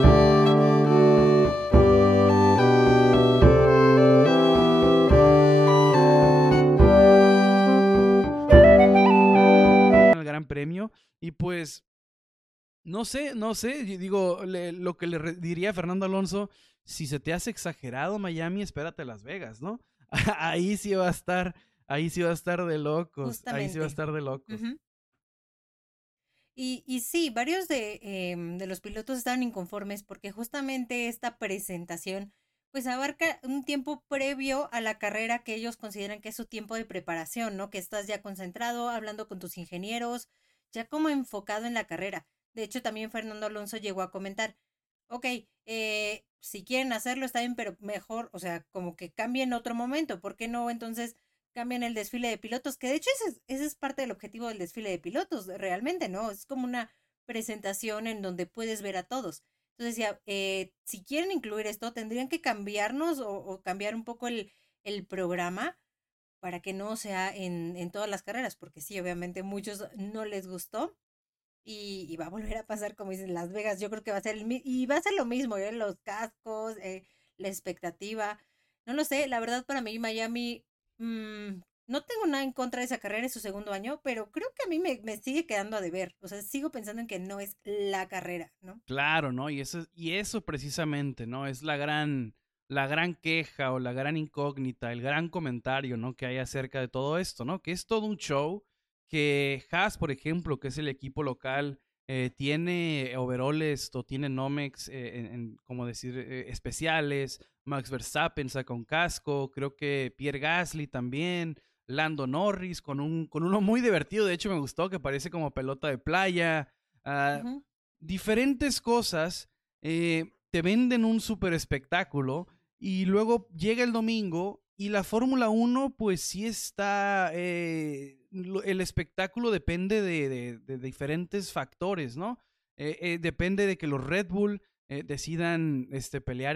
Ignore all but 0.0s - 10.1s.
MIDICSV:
0, 0, Header, 1, 7, 480
1, 0, Start_track
1, 0, Key_signature, 1, "major"
1, 0, Tempo, 564972
1, 30, Time_signature, 6, 3, 24, 8
1, 8609, End_track
2, 0, Start_track
2, 0, Title_t, "Violin"
2, 0, Program_c, 0, 40
2, 25, Note_on_c, 0, 74, 85
2, 384, Note_off_c, 0, 74, 0
2, 389, Note_on_c, 0, 76, 69
2, 437, Note_off_c, 0, 76, 0
2, 497, Note_on_c, 0, 74, 70
2, 737, Note_off_c, 0, 74, 0
2, 742, Note_on_c, 0, 74, 73
2, 1454, Note_off_c, 0, 74, 0
2, 1465, Note_on_c, 0, 74, 69
2, 1947, Note_on_c, 0, 81, 75
2, 1960, Note_off_c, 0, 74, 0
2, 2198, Note_on_c, 0, 79, 65
2, 2211, Note_off_c, 0, 81, 0
2, 2663, Note_on_c, 0, 76, 67
2, 2676, Note_off_c, 0, 79, 0
2, 2905, Note_on_c, 0, 74, 62
2, 2918, Note_off_c, 0, 76, 0
2, 3126, Note_off_c, 0, 74, 0
2, 3131, Note_on_c, 0, 72, 74
2, 3376, Note_on_c, 0, 74, 73
2, 3388, Note_off_c, 0, 72, 0
2, 3616, Note_on_c, 0, 76, 75
2, 3629, Note_off_c, 0, 74, 0
2, 4334, Note_off_c, 0, 76, 0
2, 4346, Note_on_c, 0, 74, 79
2, 4815, Note_on_c, 0, 83, 82
2, 4828, Note_off_c, 0, 74, 0
2, 5046, Note_on_c, 0, 81, 70
2, 5058, Note_off_c, 0, 83, 0
2, 5528, Note_off_c, 0, 81, 0
2, 5533, Note_on_c, 0, 78, 65
2, 5601, Note_off_c, 0, 78, 0
2, 5785, Note_on_c, 0, 79, 72
2, 6972, Note_off_c, 0, 79, 0
2, 7232, Note_on_c, 0, 71, 57
2, 7919, Note_off_c, 0, 71, 0
2, 7961, Note_on_c, 0, 71, 58
2, 8609, Note_off_c, 0, 71, 0
2, 8609, End_track
3, 0, Start_track
3, 0, Title_t, "Recorder"
3, 0, Program_c, 1, 74
3, 34, Note_on_c, 1, 67, 60
3, 740, Note_off_c, 1, 67, 0
3, 756, Note_on_c, 1, 66, 50
3, 1225, Note_off_c, 1, 66, 0
3, 1475, Note_on_c, 1, 67, 54
3, 2160, Note_off_c, 1, 67, 0
3, 2199, Note_on_c, 1, 67, 54
3, 2915, Note_on_c, 1, 69, 55
3, 2928, Note_off_c, 1, 67, 0
3, 3629, Note_on_c, 1, 67, 59
3, 3641, Note_off_c, 1, 69, 0
3, 4332, Note_off_c, 1, 67, 0
3, 4338, Note_on_c, 1, 67, 52
3, 5054, Note_on_c, 1, 66, 55
3, 5067, Note_off_c, 1, 67, 0
3, 5758, Note_off_c, 1, 66, 0
3, 5763, Note_on_c, 1, 67, 51
3, 6961, Note_off_c, 1, 67, 0
3, 7219, Note_on_c, 1, 74, 88
3, 7339, Note_on_c, 1, 76, 77
3, 7352, Note_off_c, 1, 74, 0
3, 7460, Note_off_c, 1, 76, 0
3, 7465, Note_on_c, 1, 78, 75
3, 7516, Note_off_c, 1, 78, 0
3, 7596, Note_on_c, 1, 79, 74
3, 7698, Note_on_c, 1, 83, 73
3, 7710, Note_off_c, 1, 79, 0
3, 7735, Note_on_c, 1, 81, 79
3, 7743, Note_off_c, 1, 83, 0
3, 7945, Note_on_c, 1, 79, 75
3, 7958, Note_off_c, 1, 81, 0
3, 8418, Note_off_c, 1, 79, 0
3, 8424, Note_on_c, 1, 76, 77
3, 8609, Note_off_c, 1, 76, 0
3, 8609, End_track
4, 0, Start_track
4, 0, Title_t, "Lute"
4, 0, Program_c, 2, 24
4, 6, Note_on_c, 2, 67, 46
4, 17, Note_on_c, 2, 69, 48
4, 28, Note_on_c, 2, 50, 50
4, 712, Note_on_c, 2, 57, 42
4, 718, Note_off_c, 2, 67, 0
4, 723, Note_on_c, 2, 66, 41
4, 724, Note_off_c, 2, 69, 0
4, 733, Note_on_c, 2, 69, 42
4, 1198, Note_off_c, 2, 50, 0
4, 1432, Note_off_c, 2, 57, 0
4, 1437, Note_off_c, 2, 66, 0
4, 1443, Note_off_c, 2, 69, 0
4, 1453, Note_on_c, 2, 67, 45
4, 1459, Note_on_c, 2, 71, 43
4, 1472, Note_on_c, 2, 43, 48
4, 2158, Note_off_c, 2, 43, 0
4, 2161, Note_off_c, 2, 67, 0
4, 2164, Note_off_c, 2, 71, 0
4, 2171, Note_on_c, 2, 67, 40
4, 2185, Note_on_c, 2, 71, 43
4, 2194, Note_on_c, 2, 47, 48
4, 2875, Note_off_c, 2, 47, 0
4, 2876, Note_off_c, 2, 67, 0
4, 2883, Note_off_c, 2, 71, 0
4, 2892, Note_on_c, 2, 67, 46
4, 2901, Note_on_c, 2, 72, 45
4, 2909, Note_on_c, 2, 48, 50
4, 3590, Note_off_c, 2, 48, 0
4, 3593, Note_off_c, 2, 67, 0
4, 3598, Note_off_c, 2, 72, 0
4, 3608, Note_on_c, 2, 67, 49
4, 3618, Note_on_c, 2, 72, 49
4, 3630, Note_on_c, 2, 52, 54
4, 4306, Note_off_c, 2, 67, 0
4, 4307, Note_off_c, 2, 52, 0
4, 4310, Note_on_c, 2, 62, 47
4, 4314, Note_off_c, 2, 72, 0
4, 4324, Note_on_c, 2, 72, 47
4, 4336, Note_on_c, 2, 50, 50
4, 5015, Note_off_c, 2, 62, 0
4, 5020, Note_off_c, 2, 50, 0
4, 5024, Note_off_c, 2, 72, 0
4, 5025, Note_on_c, 2, 62, 41
4, 5034, Note_on_c, 2, 72, 43
4, 5048, Note_on_c, 2, 50, 47
4, 5742, Note_off_c, 2, 50, 0
4, 5743, Note_off_c, 2, 62, 0
4, 5747, Note_off_c, 2, 72, 0
4, 5764, Note_on_c, 2, 62, 40
4, 5774, Note_on_c, 2, 71, 39
4, 5786, Note_on_c, 2, 55, 46
4, 6963, Note_off_c, 2, 55, 0
4, 7193, Note_off_c, 2, 62, 0
4, 7198, Note_off_c, 2, 71, 0
4, 7205, Note_on_c, 2, 59, 46
4, 7212, Note_on_c, 2, 62, 49
4, 7224, Note_on_c, 2, 71, 46
4, 7235, Note_on_c, 2, 55, 54
4, 7913, Note_off_c, 2, 59, 0
4, 7921, Note_off_c, 2, 62, 0
4, 7923, Note_on_c, 2, 59, 49
4, 7928, Note_off_c, 2, 71, 0
4, 7935, Note_on_c, 2, 62, 50
4, 7949, Note_on_c, 2, 71, 50
4, 8609, Note_off_c, 2, 55, 0
4, 8609, Note_off_c, 2, 59, 0
4, 8609, Note_off_c, 2, 62, 0
4, 8609, Note_off_c, 2, 71, 0
4, 8609, End_track
5, 0, Start_track
5, 0, Title_t, "Trombone"
5, 0, Program_c, 3, 57
5, 30, Note_on_c, 3, 57, 56
5, 737, Note_off_c, 3, 57, 0
5, 752, Note_on_c, 3, 57, 59
5, 1224, Note_off_c, 3, 57, 0
5, 1469, Note_on_c, 3, 59, 55
5, 2190, Note_on_c, 3, 62, 58
5, 2203, Note_off_c, 3, 59, 0
5, 2900, Note_off_c, 3, 62, 0
5, 2905, Note_on_c, 3, 60, 57
5, 3607, Note_off_c, 3, 60, 0
5, 3625, Note_on_c, 3, 60, 68
5, 3867, Note_on_c, 3, 59, 61
5, 3880, Note_off_c, 3, 60, 0
5, 4101, Note_on_c, 3, 60, 59
5, 4113, Note_off_c, 3, 59, 0
5, 4334, Note_off_c, 3, 60, 0
5, 4339, Note_on_c, 3, 62, 60
5, 5056, Note_on_c, 3, 60, 60
5, 5069, Note_off_c, 3, 62, 0
5, 5774, Note_off_c, 3, 60, 0
5, 5779, Note_on_c, 3, 59, 54
5, 6446, Note_off_c, 3, 59, 0
5, 6506, Note_on_c, 3, 60, 66
5, 6616, Note_off_c, 3, 60, 0
5, 6749, Note_on_c, 3, 59, 44
5, 6988, Note_off_c, 3, 59, 0
5, 6996, Note_on_c, 3, 62, 53
5, 7231, Note_off_c, 3, 62, 0
5, 7235, Note_on_c, 3, 59, 61
5, 7921, Note_off_c, 3, 59, 0
5, 7958, Note_on_c, 3, 59, 67
5, 8609, Note_off_c, 3, 59, 0
5, 8609, End_track
6, 0, Start_track
6, 0, Title_t, "Trombone"
6, 0, Program_c, 4, 57
6, 28, Note_on_c, 4, 50, 63
6, 1232, Note_off_c, 4, 50, 0
6, 1469, Note_on_c, 4, 43, 56
6, 2192, Note_on_c, 4, 47, 59
6, 2204, Note_off_c, 4, 43, 0
6, 2904, Note_off_c, 4, 47, 0
6, 2909, Note_on_c, 4, 48, 62
6, 3624, Note_on_c, 4, 52, 62
6, 3637, Note_off_c, 4, 48, 0
6, 4330, Note_off_c, 4, 52, 0
6, 4335, Note_on_c, 4, 50, 66
6, 5039, Note_off_c, 4, 50, 0
6, 5053, Note_on_c, 4, 50, 60
6, 5764, Note_off_c, 4, 50, 0
6, 5778, Note_on_c, 4, 55, 57
6, 6969, Note_off_c, 4, 55, 0
6, 7237, Note_on_c, 4, 55, 67
6, 8609, Note_off_c, 4, 55, 0
6, 8609, End_track
7, 0, Start_track
7, 0, Title_t, "Frame drum"
7, 35, Note_on_c, 9, 64, 70
7, 120, Note_off_c, 9, 64, 0
7, 1001, Note_on_c, 9, 64, 43
7, 1086, Note_off_c, 9, 64, 0
7, 1231, Note_on_c, 9, 64, 48
7, 1316, Note_off_c, 9, 64, 0
7, 1473, Note_on_c, 9, 64, 64
7, 1558, Note_off_c, 9, 64, 0
7, 2435, Note_on_c, 9, 64, 49
7, 2520, Note_off_c, 9, 64, 0
7, 2667, Note_on_c, 9, 64, 49
7, 2752, Note_off_c, 9, 64, 0
7, 2905, Note_on_c, 9, 64, 73
7, 2990, Note_off_c, 9, 64, 0
7, 3868, Note_on_c, 9, 64, 47
7, 3953, Note_off_c, 9, 64, 0
7, 4100, Note_on_c, 9, 64, 45
7, 4185, Note_off_c, 9, 64, 0
7, 4337, Note_on_c, 9, 64, 62
7, 4422, Note_off_c, 9, 64, 0
7, 5290, Note_on_c, 9, 64, 44
7, 5374, Note_off_c, 9, 64, 0
7, 5533, Note_on_c, 9, 64, 48
7, 5618, Note_off_c, 9, 64, 0
7, 5772, Note_on_c, 9, 64, 62
7, 5857, Note_off_c, 9, 64, 0
7, 6752, Note_on_c, 9, 64, 44
7, 6837, Note_off_c, 9, 64, 0
7, 7000, Note_on_c, 9, 64, 45
7, 7085, Note_off_c, 9, 64, 0
7, 7240, Note_on_c, 9, 64, 70
7, 7325, Note_off_c, 9, 64, 0
7, 8200, Note_on_c, 9, 64, 46
7, 8285, Note_off_c, 9, 64, 0
7, 8442, Note_on_c, 9, 64, 51
7, 8527, Note_off_c, 9, 64, 0
7, 8609, End_track
0, 0, End_of_file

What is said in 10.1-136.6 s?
al gran premio y pues, no sé, no sé, digo, lo que le diría a Fernando Alonso, si se te hace exagerado Miami, espérate Las Vegas, ¿no? ahí sí va a estar, ahí sí va a estar de locos, ahí sí va a estar de locos. Y, y sí, varios de, em, de los pilotos estaban inconformes porque justamente esta presentación pues abarca un tiempo previo a la carrera que ellos consideran que es su tiempo de preparación, ¿no? Que estás ya concentrado, hablando con tus ingenieros, ya como enfocado en la carrera. De hecho, también Fernando Alonso llegó a comentar, ok, eh, si quieren hacerlo está bien, pero mejor, o sea, como que cambien otro momento, ¿por qué no entonces cambian el desfile de pilotos, que de hecho ese es, ese es parte del objetivo del desfile de pilotos, realmente, ¿no? Es como una presentación en donde puedes ver a todos. Entonces decía, eh, si quieren incluir esto, tendrían que cambiarnos o, cambiar un poco el, el, programa para que no sea en, en, todas las carreras, porque sí, obviamente muchos no les gustó y, va a volver a pasar como dicen Las Vegas, yo creo que va a ser el y va a ser lo mismo, ¿eh? los cascos, eh, la expectativa, no lo sé, la verdad para mí Miami Mm, no tengo nada en contra de esa carrera, es su segundo año, pero creo que a mí me, sigue quedando a deber. O sea, sigo pensando en que no es la carrera, ¿no? Claro, ¿no? Y eso, y eso precisamente, ¿no? Es la gran, la gran queja o la gran incógnita, el gran comentario, ¿no? Que hay acerca de todo esto, ¿no? Que es todo un show que Haas, por ejemplo, que es el equipo local, eh, tiene overoles o tiene Nomex, eh, en, como decir, eh, especiales. Max Verstappen saca un casco. Creo que Pierre Gasly también. Lando Norris con, un, con uno muy divertido. De hecho, me gustó que parece como pelota de playa. Ah, diferentes cosas te venden un super espectáculo. Y luego llega el domingo y la Fórmula 1, pues sí está el espectáculo depende de, diferentes factores, ¿no? Eh, eh, depende de que los Red Bull eh, decidan este, pelear